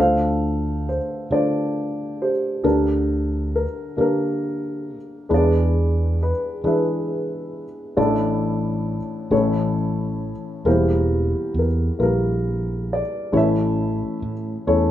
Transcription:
0.00 0.98 D2 medium
0.00 2.60 D2 soft
0.00 2.61 D3 soft
0.00 0.96 A3 medium
0.00 0.97 D4 soft
0.00 0.97 F4 medium
0.00 0.87 C5 medium
0.00 0.84 F5 medium
0.89 1.30 C5 medium
1.31 2.31 D3 medium
1.31 2.30 A3 soft
1.31 2.31 D4 soft
1.31 2.30 F4 soft
1.31 2.20 C5 medium
1.31 2.23 D5 medium
2.22 2.63 G4 soft
2.22 3.50 C5 medium
2.64 5.27 D2 soft
2.64 3.65 D2 medium
2.64 5.27 D3 soft
2.64 3.64 D4 medium
2.64 3.64 G4 medium
2.64 3.63 A4 medium
2.64 3.54 A#4 medium
3.56 3.96 A#4 medium
3.97 4.98 D3 medium
3.97 4.96 A#3 medium
3.97 4.97 D4 soft
3.97 4.97 G4 soft
3.97 3.99 A#4 medium
4.01 4.95 A#4 medium
5.29 7.93 E2 soft
5.29 6.31 E2 medium
5.29 7.93 E3 soft
5.29 6.29 G#3 medium
5.29 6.29 D4 medium
5.29 6.29 E4 medium
5.29 6.21 B4 medium
5.34 6.62 G#4 medium
5.34 6.17 D5 medium
6.23 6.63 B4 medium
6.64 7.64 E3 medium
6.64 7.63 G#3 medium
6.64 7.63 D4 soft
6.64 7.63 E4 soft
6.64 7.64 B4 medium
6.64 9.74 E5 medium
6.68 7.95 G#4 soft
7.97 9.27 A1 medium
7.97 8.98 A1 medium
7.97 9.27 A2 medium
7.97 8.97 A3 medium
7.97 8.97 D4 medium
7.97 8.97 E4 medium
7.97 8.97 D5 medium
9.31 10.32 A1 medium
9.31 10.62 A1 medium
9.31 10.62 A2 medium
9.31 10.31 A3 medium
9.31 10.32 C#4 medium
9.31 10.32 E4 medium
9.31 10.32 C#5 medium
10.65 11.33 E1 medium
10.65 13.30 E2 soft
10.65 13.30 E3 soft
10.65 11.65 G3 medium
10.65 11.66 A#3 medium
10.65 11.66 E4 medium
10.65 11.97 G4 soft
10.65 11.57 A#4 medium
10.65 11.59 C5 medium
11.54 11.88 E2 medium
11.59 11.98 A#4 medium
11.99 13.01 A#1 medium
11.99 12.99 G3 medium
11.99 12.99 A#3 soft
11.99 13.00 E4 soft
11.99 12.01 A#4 medium
12.03 12.94 A#4 medium
12.93 13.33 D5 medium
13.32 14.90 A1 soft
13.32 14.00 A1 medium
13.32 14.90 A2 medium
13.32 14.32 A3 medium
13.32 14.32 C#4 medium
13.32 14.33 E4 medium
13.32 13.36 C#5 medium
13.37 14.65 C#5 medium
13.37 14.65 E5 medium
14.22 14.56 A2 medium
14.67 14.90 E2 medium
14.67 14.90 A3 medium
14.67 14.90 C#4 medium
14.67 14.90 E4 medium
14.67 14.90 C#5 medium

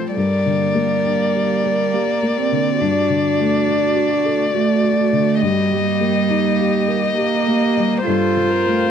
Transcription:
0.00 0.12 G2 soft
0.00 0.15 F3 soft
0.00 0.16 F3 soft
0.00 0.18 A3 soft
0.00 0.12 C4 soft
0.00 0.19 C4 soft
0.00 0.12 A4 soft
0.00 0.19 A4 soft
0.00 0.12 C5 soft
0.16 2.76 G2 soft
0.16 1.94 G3 soft
0.16 2.81 A#3 soft
0.16 2.81 G4 soft
0.16 2.81 A#4 soft
0.16 5.38 D5 soft
0.16 5.42 D5 soft
0.46 0.93 D3 soft
0.75 1.22 A#3 soft
1.05 1.52 D4 soft
1.35 1.81 G4 soft
1.64 2.11 A#4 soft
1.93 2.39 A#3 soft
1.93 2.40 G4 soft
2.23 2.69 A#3 soft
2.38 2.82 C4 soft
2.52 2.81 D3 soft
2.80 5.38 G2 soft
2.80 5.42 A3 soft
2.80 4.52 D4 soft
2.80 5.42 F#4 soft
2.80 5.38 F#4 soft
3.10 3.55 D3 soft
3.39 3.85 A3 soft
3.68 4.14 D4 soft
3.96 4.42 F#4 soft
4.25 4.72 A4 soft
4.53 5.42 A3 soft
4.53 5.01 F#4 soft
4.84 5.30 A3 soft
5.13 5.42 D3 soft
5.41 8.02 G2 soft
5.41 7.16 G3 medium
5.41 8.06 A#3 soft
5.41 8.06 G4 soft
5.41 8.03 G4 soft
5.41 8.02 D#5 soft
5.41 8.07 D#5 medium
5.72 6.18 G3 soft
6.00 6.47 A#3 soft
6.30 6.76 D#4 soft
6.59 7.05 G4 soft
6.88 7.34 A#4 soft
7.17 8.05 A#3 medium
7.17 7.65 G4 soft
7.47 7.95 A#3 soft
7.77 8.07 G3 soft
8.05 8.90 G2 soft
8.05 8.90 C4 medium
8.05 8.90 F4 medium
8.05 8.90 F4 soft
8.05 8.51 A4 soft
8.05 8.90 C5 soft
8.05 8.90 F5 soft
8.37 8.83 F3 soft
8.50 8.90 A#4 medium
8.66 8.90 A3 soft

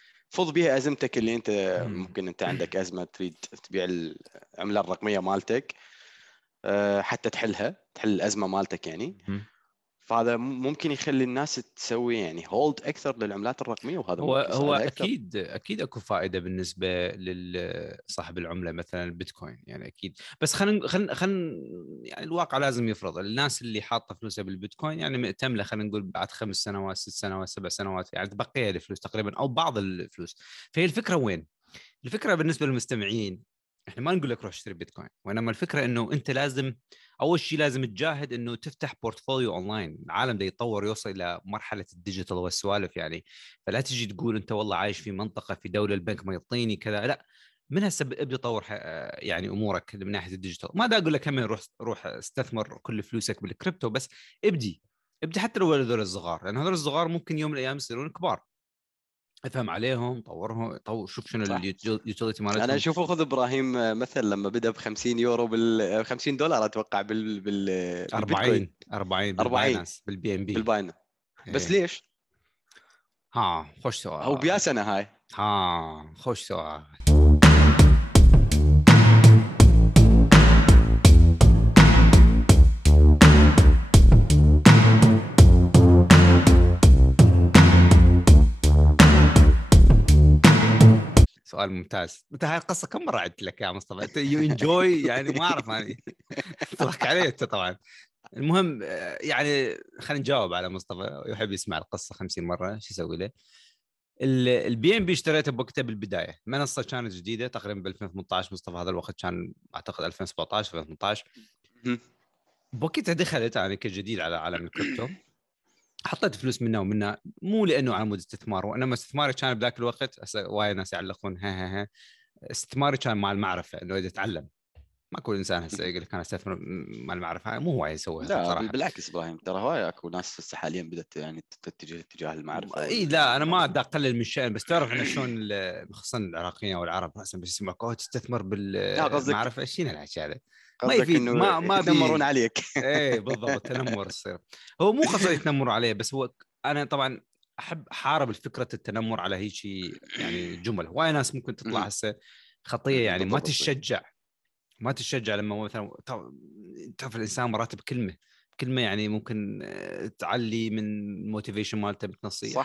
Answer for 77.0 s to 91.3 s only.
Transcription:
77.07 77.33 D2 medium
77.07 closed hi-hat medium
77.43 77.70 D2 medium
77.43 snare loud
77.43 closed hi-hat medium
77.79 77.93 D2 medium
77.79 kick loud
77.79 closed hi-hat medium
78.15 78.42 D1 loud
78.15 kick loud
78.15 closed hi-hat medium
78.34 mid tom medium
78.52 78.78 D2 medium
78.52 closed hi-hat medium
78.88 79.01 A2 medium
78.88 snare loud
78.88 closed hi-hat loud
79.06 79.19 A2 medium
79.24 79.37 A2 medium
79.24 closed hi-hat medium
79.24 mid tom medium
79.60 79.87 A1 medium
79.60 kick loud
79.60 closed hi-hat medium
79.60 mid tom medium
79.96 80.23 A1 medium
79.96 closed hi-hat medium
79.96 mid tom medium
80.32 80.59 A1 medium
80.32 snare loud
80.32 closed hi-hat medium
80.68 80.95 A1 loud
80.68 kick loud
80.68 closed hi-hat medium
81.04 81.31 E2 medium
81.04 kick loud
81.04 closed hi-hat medium
81.41 81.67 A1 medium
81.41 kick medium
81.41 closed hi-hat medium
81.41 mid tom medium
81.77 81.90 A1 medium
81.77 snare loud
81.77 closed hi-hat medium
81.95 82.08 A1 medium
82.13 82.40 A1 medium
82.13 kick loud
82.13 closed hi-hat medium
82.49 82.63 D2 loud
82.49 kick loud
82.49 closed hi-hat medium
82.85 83.12 D2 medium
82.85 closed hi-hat medium
83.22 83.48 D2 medium
83.22 snare loud
83.22 closed hi-hat medium
83.58 83.71 D2 medium
83.58 kick loud
83.58 closed hi-hat medium
83.94 84.20 D1 loud
83.94 kick loud
83.94 closed hi-hat medium
84.12 mid tom medium
84.30 84.56 D2 medium
84.30 closed hi-hat medium
84.66 84.79 A2 medium
84.66 snare loud
84.66 closed hi-hat medium
84.84 84.97 A2 medium
85.02 85.16 A2 loud
85.02 closed hi-hat medium
85.02 mid tom medium
85.38 85.65 F2 medium
85.38 kick loud
85.38 closed hi-hat medium
85.38 mid tom medium
85.74 86.01 F2 medium
85.74 closed hi-hat medium
85.74 mid tom medium
86.10 86.37 F2 loud
86.10 snare loud
86.10 closed hi-hat medium
86.47 86.73 F2 loud
86.47 kick loud
86.47 closed hi-hat medium
86.83 87.09 C2 medium
86.83 kick loud
86.83 closed hi-hat medium
87.19 87.45 F2 medium
87.19 closed hi-hat medium
87.19 mid tom medium
87.55 87.68 F2 medium
87.55 snare loud
87.55 closed hi-hat medium
87.73 87.86 F2 loud
87.91 88.18 F2 loud
87.91 kick loud
87.91 closed hi-hat medium
88.27 88.41 D2 loud
88.27 kick loud
88.27 closed hi-hat medium
88.63 88.90 D2 medium
88.63 closed hi-hat medium
89.00 89.26 D2 medium
89.00 snare loud
89.00 closed hi-hat medium
89.36 89.49 D2 medium
89.36 kick loud
89.36 closed hi-hat medium
89.72 89.99 D1 loud
89.72 kick loud
89.72 closed hi-hat loud
89.90 mid tom medium
90.08 90.35 D2 medium
90.08 closed hi-hat medium
90.44 90.58 A2 medium
90.44 snare loud
90.44 closed hi-hat medium
90.62 90.76 A2 medium
90.80 90.94 A2 loud
90.80 closed hi-hat medium
90.80 mid tom loud
91.17 91.26 A1 medium
91.17 kick loud
91.17 closed hi-hat medium
91.17 mid tom medium

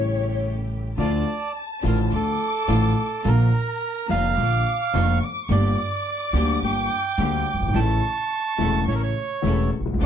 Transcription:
0.00 0.93 A1 medium
0.00 0.93 A2 medium
0.00 0.92 C#3 soft
0.00 0.93 G3 soft
0.00 0.93 A3 medium
0.00 0.93 A3 soft
0.00 0.93 C#4 medium
0.00 0.94 E4 medium
0.00 0.93 G4 medium
0.00 0.42 C#5 medium
0.98 1.22 D2 loud
0.98 1.23 D2 medium
0.98 1.22 D3 medium
0.98 1.23 F3 medium
0.98 1.22 A3 medium
0.98 1.22 D4 medium
0.98 1.22 F4 medium
0.98 1.52 D5 loud
0.98 2.09 A5 loud
1.83 2.07 A1 medium
1.83 2.08 A1 loud
1.83 2.07 A2 medium
1.83 2.07 D3 medium
1.83 2.07 F3 medium
1.83 2.07 A3 medium
1.83 2.07 D4 medium
1.83 2.07 F4 medium
1.83 2.08 F4 medium
1.87 1.99 A#4 medium
2.11 2.36 D2 medium
2.11 2.36 D3 medium
2.11 2.36 F3 soft
2.11 2.36 A3 medium
2.11 2.36 A3 soft
2.11 2.35 D4 soft
2.11 2.36 F4 medium
2.11 2.36 F4 soft
2.11 3.25 D6 loud
2.15 3.30 A4 medium
2.68 2.92 A1 medium
2.68 2.92 A2 medium
2.68 2.92 D3 medium
2.68 2.92 F3 medium
2.68 2.92 A3 medium
2.68 2.92 D4 medium
2.68 2.92 F4 loud
2.68 2.92 F4 medium
3.24 3.48 A#1 medium
3.24 3.49 A#1 loud
3.24 3.48 A#2 medium
3.24 3.48 D3 medium
3.24 3.48 F3 medium
3.24 3.48 A#3 medium
3.24 3.49 A#3 medium
3.24 3.48 D4 medium
3.24 3.48 F4 medium
3.24 3.49 F4 medium
3.24 4.07 A#4 loud
3.24 4.38 A#5 loud
4.09 4.33 F1 loud
4.09 4.33 F1 medium
4.09 4.33 F2 medium
4.09 4.33 D3 medium
4.09 4.33 F3 medium
4.09 4.33 A#3 medium
4.09 4.33 D4 medium
4.09 4.33 F4 medium
4.09 5.19 F5 loud
4.37 4.61 A#1 medium
4.37 4.62 A#1 medium
4.37 4.62 A#2 medium
4.37 4.62 D3 medium
4.37 4.61 F3 soft
4.37 4.62 A#3 medium
4.37 4.62 A#3 soft
4.37 4.62 D4 soft
4.37 4.62 F4 medium
4.37 4.94 D6 loud
4.94 5.17 F1 loud
4.94 5.18 F2 loud
4.94 5.18 D3 medium
4.94 5.18 F3 medium
4.94 5.17 A#3 medium
4.94 5.18 A#3 medium
4.94 5.18 D4 medium
4.94 5.18 F4 medium
4.94 5.22 C#6 loud
5.23 5.44 D6 loud
5.45 5.51 C#6 medium
5.49 5.73 G1 loud
5.49 5.74 G1 medium
5.49 5.74 G2 medium
5.49 5.74 D3 medium
5.49 5.74 G3 medium
5.49 5.74 A#3 medium
5.49 5.74 D4 medium
5.49 5.74 G4 medium
5.49 6.59 D5 medium
5.49 7.75 D6 loud
6.33 6.57 D2 loud
6.33 6.57 D2 medium
6.33 6.58 D3 medium
6.33 6.57 G3 medium
6.33 6.58 A#3 medium
6.33 6.58 D4 medium
6.33 6.58 G4 medium
6.62 6.86 G1 medium
6.62 6.86 G2 medium
6.62 6.86 D3 medium
6.62 6.86 G3 soft
6.62 6.86 A#3 soft
6.62 6.87 A#3 medium
6.62 6.87 D4 medium
6.62 6.86 G4 medium
6.62 6.87 G4 medium
6.62 7.79 G5 loud
7.18 7.42 D2 loud
7.18 7.43 D3 loud
7.18 7.43 G3 medium
7.18 7.42 A#3 medium
7.18 7.43 A#3 medium
7.18 7.42 D4 medium
7.18 7.43 G4 loud
7.18 7.43 G4 medium
7.54 7.60 F#1 medium
7.54 7.62 F#1 soft
7.60 7.67 G1 medium
7.60 7.68 G1 medium
7.67 7.73 G#1 medium
7.67 7.75 G#1 medium
7.74 7.98 A1 loud
7.74 7.99 A1 medium
7.74 7.99 A2 medium
7.74 7.99 C#3 medium
7.74 7.99 E3 medium
7.74 7.99 A3 medium
7.74 7.99 C#4 medium
7.74 7.99 E4 medium
7.74 7.99 A4 medium
7.74 8.84 A5 loud
7.74 9.73 C#6 loud
8.58 8.83 E1 medium
8.58 8.83 E1 loud
8.58 8.83 E2 medium
8.58 8.83 C#3 medium
8.58 8.83 E3 medium
8.58 8.83 A3 medium
8.58 8.83 C#4 medium
8.58 8.83 E4 medium
8.58 8.84 A4 medium
8.87 9.11 A1 medium
8.87 9.12 A2 medium
8.87 9.11 C#3 soft
8.87 9.11 E3 soft
8.87 9.12 A3 soft
8.87 9.12 C#4 medium
8.87 9.12 E4 medium
8.87 9.12 E4 soft
8.87 9.12 A4 medium
8.87 8.95 C#5 medium
8.95 9.02 A#4 medium
9.03 9.70 C#5 medium
9.42 9.67 E1 medium
9.42 9.68 E1 medium
9.42 9.67 E2 medium
9.42 9.68 C#3 medium
9.42 9.68 E3 medium
9.42 9.68 A3 medium
9.42 9.69 C#4 medium
9.42 9.68 E4 medium
9.42 9.69 E4 medium
9.42 9.69 A4 medium
9.79 9.87 B1 soft
9.79 9.87 B1 medium
9.86 9.94 C2 medium
9.86 9.93 C2 medium
9.93 10.01 C#2 medium
9.93 10.00 C#2 medium
9.99 10.06 D2 medium
9.99 10.06 D2 loud
9.99 10.06 D3 medium
9.99 10.06 F3 medium
9.99 10.06 A3 medium
9.99 10.06 D4 medium
9.99 10.06 F4 medium
9.99 10.06 D6 loud

